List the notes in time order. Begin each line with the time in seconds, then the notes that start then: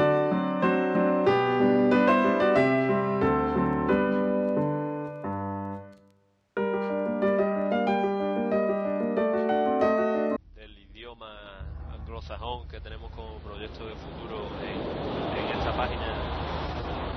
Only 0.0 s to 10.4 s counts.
Already playing: D5
0.00 D3 F#4
0.31 F#3 C4 D4
0.62 F#3 C4 D4 F#4 C5
0.95 F#3 C4 D4
1.26 B2 B3 G4
1.60 G3 B3 D4
1.91 G3 B3 D4 B4
2.07 E4 C5
2.24 G3 B3 D4
2.40 F#4 D5
2.56 C3 G4 E5
2.89 G3 C4
3.21 D2 C4 A4
3.56 D3 F#3 C4
3.89 G3 B3 D4 B4
4.57 D3
5.24 G2
6.57 G3 A#4
6.73 G4
6.90 D4
7.06 A#3
7.22 G3 D5
7.38 G4 D#5
7.55 D4
7.71 A#3 F5
7.87 G3 G5
8.03 G4
8.20 D4
8.36 A#3
8.52 G3 D#5
8.69 G4
8.85 D4
9.00 A#3
9.17 A3 D5
9.33 F#4
9.49 D4 F#5
9.66 C4
9.81 A3 D#5
9.98 F#4
10.14 D4
10.31 C4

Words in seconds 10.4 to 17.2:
del idioma anglosajón que tenemos como proyecto de futuro en, en esta página,